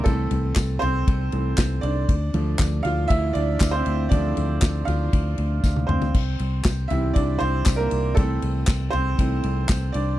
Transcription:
0.04 C2 E3 A3 C4 A4, kick, ride
0.31 C2, floor tom, ride
0.56 C2, kick, snare, clap, ride, tambourine
0.79 C2 C4 C5, floor tom, ride
1.08 C2, kick, ride
1.32 C2 E3 A3 C4, ride
1.57 C2, kick, snare, clap, ride, tambourine
1.81 C2 D4 D5, ride
2.09 D2, kick, ride
2.34 D2 F3 A3 D4, ride
2.59 D2, kick, snare, clap, ride, tambourine
2.83 D2 F4 F5, floor tom, ride
3.08 D2 E4 E5, kick, ride
3.33 D2 D4 D5, ride
3.60 D2, kick, snare, clap, ride, tambourine
3.71 C4 C5
3.86 D2, ride
4.09 D2 F3 A3 D4 D5, kick, ride
4.37 D2, floor tom, ride
4.62 D2, kick, snare, clap, ride, tambourine
4.85 D2 F4 F5, floor tom, ride
5.13 D2, kick, ride
5.38 D2, ride
5.64 D2, kick, snare, tambourine
5.76 high tom
5.87 D2 C4 C5, mid tom
6.02 floor tom
6.14 C2, kick, crash
6.39 C2, ride
6.65 C2, kick, snare, clap, ride, tambourine
6.88 C2 E3 G3 C4 E4 E5, floor tom, ride
7.14 C2 D4 D5, kick, ride
7.39 C2 C4 C5, ride
7.66 C2, kick, snare, clap, ride, tambourine
7.76 A#3 A#4
7.91 C2, ride
8.15 C2 E3 A3 C4 A4, kick, ride
8.42 C2, ride
8.67 C2, kick, snare, clap, ride, tambourine
8.90 C2 C4 C5, floor tom, ride
9.19 C2 E3 A3 C4, kick, ride
9.44 C2, ride
9.69 C2, kick, snare, clap, ride, tambourine
9.92 C2 D4 D5, ride

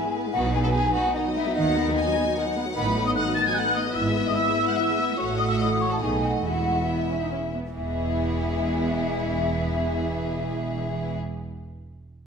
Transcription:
Already playing: B3 E4 G#4 B4 G#5
0.05 G#3
0.15 B3
0.25 G#3
0.33 B1 B2 D#3 B3 D#4 F#4 F#5
0.45 F#3
0.53 B3 G#4 G#5
0.64 F#3 A4 A5
0.72 D#3 G#4 G#5
0.85 F#3
0.94 B3 F#4 F#5
1.06 F#3
1.15 D#3 D#4 D#5
1.25 F#3
1.35 B3 E4 E5
1.46 F#3
1.55 D#2 D#3 D#4 D#5 F#5
1.66 F#3
1.76 B3
1.86 F#3
1.95 D#3 G#5
2.05 F#3
2.15 B3
2.25 F#3
2.35 D#3 F#5
2.46 F#3
2.55 B3
2.65 F#3
2.76 A1 A2 D#3 B3 D#4 B4 B5
2.85 F#3
2.96 A3
3.05 B3 D#5 D#6
3.15 A3 D#5 F#5 F#6
3.26 F#3
3.35 D#3 A5 A6
3.46 F#3 G#5 G#6
3.54 A3 F#5 F#6
3.66 B3
3.75 A3 D#5 D#6
3.86 F#3
3.95 G#1 G#2 E3 E4 E5 E6
4.07 G#3
4.16 B3
4.26 G#3 D#5 D#6
4.36 E3 E5 E6
4.48 G#3
4.58 B3
4.67 G#3 F#5 F#6
4.77 E3 E5 E6
4.89 G#3
4.99 B3
5.09 G#3
5.18 A1 A2 A3 F#4 C#5 F#5 C#6
5.38 D#5 D#6
5.48 E5 E6
5.59 E4 D#5 D#6
5.79 C#5 C#6
5.90 A4 A5
6.00 B1 B2 A3 D#4 G#4 D#5 G#5
6.22 F#4 F#5
6.43 E1 E2 G#3 E4 F#4 E5 F#5
6.86 B3 E4 E5
7.09 C#4
7.20 D#4
7.31 C#4
7.54 B3
7.76 E1 E2 E3 G#3 B3 E4 G#4 E5

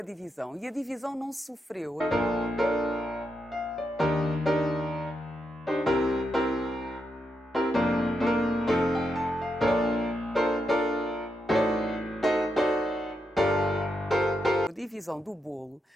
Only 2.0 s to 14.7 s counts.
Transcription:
2.11 A#1 A#2 D4 F4 A4 A#4
2.58 C#4 F4 A4 A#4
2.63 D4
3.52 F5
3.78 D5
3.99 D#2 D#3 D4 D#4 G4 A#4
4.46 D4 D#4 G4 A#4
5.67 D4 D#4 G4 C5
5.86 C2 C3 C4 E4 G4 A#4
6.34 C4 E4 G4 A#4
7.55 C4 E4 G4 A#4
7.74 F1 F2 A#3 D4 F4 A#4
8.20 A#3 D4 F4 A4
8.27 A#4
8.67 F1 F2 C4 D#4 F4 A4
8.95 G5
9.16 A5
9.42 F5
9.61 A#1 A#2 D4 F4 A4 A#4 C#5
9.67 D5
10.35 D4 F4 A4 A#4 C5
10.69 D4 F4 A4 A#4 D5
11.49 A1 A2 D#4 F#4 A4 C5 C#5
11.55 D5
12.23 D#4 F#4 A4 C5 D#5
12.56 D#4 F#4 A4 C5 D5
13.37 G1 G2 F4 G4 A4 A#4 D5
14.11 F4 G4 A4 A#4 C5
14.45 F4 G4 A4 A#4 C5

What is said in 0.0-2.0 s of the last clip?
divisão. E a divisão não sofreu,